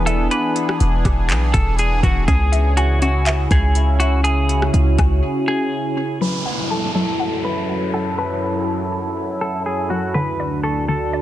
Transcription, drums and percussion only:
0, 0, Header, 1, 2, 480
1, 0, Start_track
1, 0, Key_signature, 3, "minor"
1, 0, Tempo, 491803
1, 305, Time_signature, 4, 2, 24, 8
1, 10948, End_track
2, 0, Start_track
2, 0, Title_t, "Drums"
2, 66, Note_on_c, 9, 42, 78
2, 164, Note_off_c, 9, 42, 0
2, 305, Note_on_c, 9, 42, 67
2, 403, Note_off_c, 9, 42, 0
2, 545, Note_on_c, 9, 42, 61
2, 643, Note_off_c, 9, 42, 0
2, 672, Note_on_c, 9, 37, 101
2, 770, Note_off_c, 9, 37, 0
2, 785, Note_on_c, 9, 42, 68
2, 882, Note_off_c, 9, 42, 0
2, 1026, Note_on_c, 9, 36, 95
2, 1026, Note_on_c, 9, 42, 73
2, 1032, Note_on_c, 9, 37, 92
2, 1123, Note_off_c, 9, 36, 0
2, 1123, Note_off_c, 9, 42, 0
2, 1130, Note_off_c, 9, 37, 0
2, 1263, Note_on_c, 9, 42, 84
2, 1272, Note_on_c, 9, 39, 126
2, 1361, Note_off_c, 9, 42, 0
2, 1369, Note_off_c, 9, 39, 0
2, 1502, Note_on_c, 9, 42, 86
2, 1504, Note_on_c, 9, 36, 98
2, 1600, Note_off_c, 9, 42, 0
2, 1601, Note_off_c, 9, 36, 0
2, 1743, Note_on_c, 9, 42, 79
2, 1841, Note_off_c, 9, 42, 0
2, 1983, Note_on_c, 9, 36, 109
2, 1986, Note_on_c, 9, 42, 79
2, 2080, Note_off_c, 9, 36, 0
2, 2084, Note_off_c, 9, 42, 0
2, 2225, Note_on_c, 9, 36, 125
2, 2225, Note_on_c, 9, 42, 69
2, 2322, Note_off_c, 9, 42, 0
2, 2323, Note_off_c, 9, 36, 0
2, 2467, Note_on_c, 9, 42, 65
2, 2564, Note_off_c, 9, 42, 0
2, 2706, Note_on_c, 9, 42, 69
2, 2803, Note_off_c, 9, 42, 0
2, 2947, Note_on_c, 9, 42, 71
2, 3044, Note_off_c, 9, 42, 0
2, 3183, Note_on_c, 9, 42, 83
2, 3192, Note_on_c, 9, 39, 125
2, 3280, Note_off_c, 9, 42, 0
2, 3289, Note_off_c, 9, 39, 0
2, 3424, Note_on_c, 9, 36, 103
2, 3424, Note_on_c, 9, 42, 85
2, 3521, Note_off_c, 9, 36, 0
2, 3521, Note_off_c, 9, 42, 0
2, 3662, Note_on_c, 9, 42, 78
2, 3760, Note_off_c, 9, 42, 0
2, 3906, Note_on_c, 9, 42, 81
2, 4003, Note_off_c, 9, 42, 0
2, 4143, Note_on_c, 9, 42, 66
2, 4241, Note_off_c, 9, 42, 0
2, 4385, Note_on_c, 9, 42, 63
2, 4483, Note_off_c, 9, 42, 0
2, 4512, Note_on_c, 9, 37, 103
2, 4609, Note_off_c, 9, 37, 0
2, 4625, Note_on_c, 9, 42, 69
2, 4723, Note_off_c, 9, 42, 0
2, 4865, Note_on_c, 9, 42, 74
2, 4866, Note_on_c, 9, 36, 96
2, 4872, Note_on_c, 9, 37, 91
2, 4963, Note_off_c, 9, 42, 0
2, 4964, Note_off_c, 9, 36, 0
2, 4969, Note_off_c, 9, 37, 0
2, 10948, End_track
0, 0, End_of_file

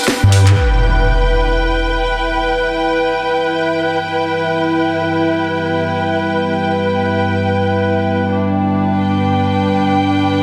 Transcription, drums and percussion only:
0, 0, Header, 1, 2, 480
1, 0, Start_track
1, 0, Tempo, 500000
1, 10011, End_track
2, 0, Start_track
2, 0, Title_t, "Drums"
2, 30, Note_on_c, 9, 38, 84
2, 33, Note_on_c, 9, 54, 75
2, 74, Note_off_c, 9, 38, 0
2, 74, Note_on_c, 9, 38, 110
2, 75, Note_off_c, 9, 38, 0
2, 75, Note_on_c, 9, 38, 127
2, 77, Note_on_c, 9, 39, 112
2, 77, Note_on_c, 9, 42, 76
2, 82, Note_off_c, 9, 54, 0
2, 82, Note_on_c, 9, 54, 95
2, 171, Note_off_c, 9, 38, 0
2, 173, Note_off_c, 9, 39, 0
2, 173, Note_off_c, 9, 42, 0
2, 178, Note_off_c, 9, 54, 0
2, 309, Note_on_c, 9, 46, 94
2, 315, Note_on_c, 9, 54, 72
2, 405, Note_off_c, 9, 46, 0
2, 411, Note_off_c, 9, 54, 0
2, 451, Note_on_c, 9, 39, 82
2, 451, Note_on_c, 9, 42, 55
2, 452, Note_on_c, 9, 38, 57
2, 547, Note_off_c, 9, 39, 0
2, 547, Note_off_c, 9, 42, 0
2, 548, Note_off_c, 9, 38, 0
2, 10011, End_track
0, 0, End_of_file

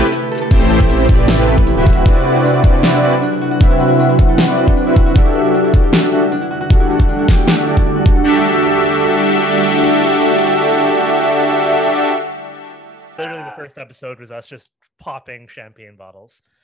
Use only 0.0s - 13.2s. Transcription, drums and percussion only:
0, 0, Header, 1, 2, 480
1, 0, Start_track
1, 0, Key_signature, 1, "minor"
1, 0, Tempo, 387097
1, 632, Time_signature, 4, 2, 24, 8
1, 16343, End_track
2, 0, Start_track
2, 0, Title_t, "Drums"
2, 152, Note_on_c, 9, 42, 75
2, 276, Note_off_c, 9, 42, 0
2, 393, Note_on_c, 9, 42, 46
2, 434, Note_off_c, 9, 42, 0
2, 434, Note_on_c, 9, 42, 61
2, 471, Note_off_c, 9, 42, 0
2, 471, Note_on_c, 9, 42, 75
2, 595, Note_off_c, 9, 42, 0
2, 633, Note_on_c, 9, 36, 117
2, 633, Note_on_c, 9, 42, 75
2, 757, Note_off_c, 9, 36, 0
2, 757, Note_off_c, 9, 42, 0
2, 872, Note_on_c, 9, 42, 61
2, 995, Note_on_c, 9, 36, 60
2, 996, Note_off_c, 9, 42, 0
2, 1111, Note_on_c, 9, 42, 71
2, 1119, Note_off_c, 9, 36, 0
2, 1232, Note_off_c, 9, 42, 0
2, 1232, Note_on_c, 9, 42, 56
2, 1350, Note_off_c, 9, 42, 0
2, 1350, Note_on_c, 9, 42, 59
2, 1353, Note_on_c, 9, 36, 101
2, 1474, Note_off_c, 9, 42, 0
2, 1477, Note_off_c, 9, 36, 0
2, 1589, Note_on_c, 9, 38, 114
2, 1589, Note_on_c, 9, 42, 70
2, 1713, Note_off_c, 9, 38, 0
2, 1713, Note_off_c, 9, 42, 0
2, 1829, Note_on_c, 9, 42, 59
2, 1953, Note_off_c, 9, 42, 0
2, 1955, Note_on_c, 9, 36, 58
2, 2069, Note_on_c, 9, 42, 70
2, 2079, Note_off_c, 9, 36, 0
2, 2193, Note_off_c, 9, 42, 0
2, 2309, Note_on_c, 9, 42, 44
2, 2312, Note_on_c, 9, 36, 101
2, 2351, Note_off_c, 9, 42, 0
2, 2351, Note_on_c, 9, 42, 59
2, 2391, Note_off_c, 9, 42, 0
2, 2391, Note_on_c, 9, 42, 72
2, 2436, Note_off_c, 9, 36, 0
2, 2515, Note_off_c, 9, 42, 0
2, 2552, Note_on_c, 9, 36, 107
2, 2676, Note_off_c, 9, 36, 0
2, 3273, Note_on_c, 9, 36, 96
2, 3397, Note_off_c, 9, 36, 0
2, 3511, Note_on_c, 9, 38, 105
2, 3635, Note_off_c, 9, 38, 0
2, 4474, Note_on_c, 9, 36, 105
2, 4598, Note_off_c, 9, 36, 0
2, 5194, Note_on_c, 9, 36, 94
2, 5318, Note_off_c, 9, 36, 0
2, 5434, Note_on_c, 9, 38, 105
2, 5558, Note_off_c, 9, 38, 0
2, 5797, Note_on_c, 9, 36, 54
2, 5921, Note_off_c, 9, 36, 0
2, 6155, Note_on_c, 9, 36, 91
2, 6279, Note_off_c, 9, 36, 0
2, 6395, Note_on_c, 9, 36, 103
2, 6519, Note_off_c, 9, 36, 0
2, 7114, Note_on_c, 9, 36, 91
2, 7238, Note_off_c, 9, 36, 0
2, 7351, Note_on_c, 9, 38, 105
2, 7475, Note_off_c, 9, 38, 0
2, 8313, Note_on_c, 9, 36, 103
2, 8437, Note_off_c, 9, 36, 0
2, 8676, Note_on_c, 9, 36, 53
2, 8800, Note_off_c, 9, 36, 0
2, 9032, Note_on_c, 9, 38, 52
2, 9033, Note_on_c, 9, 36, 92
2, 9156, Note_off_c, 9, 38, 0
2, 9157, Note_off_c, 9, 36, 0
2, 9270, Note_on_c, 9, 38, 102
2, 9394, Note_off_c, 9, 38, 0
2, 9635, Note_on_c, 9, 36, 53
2, 9759, Note_off_c, 9, 36, 0
2, 9993, Note_on_c, 9, 36, 91
2, 10117, Note_off_c, 9, 36, 0
2, 16343, End_track
0, 0, End_of_file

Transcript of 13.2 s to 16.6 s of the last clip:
literally, the first episode was us just popping champagne bottles.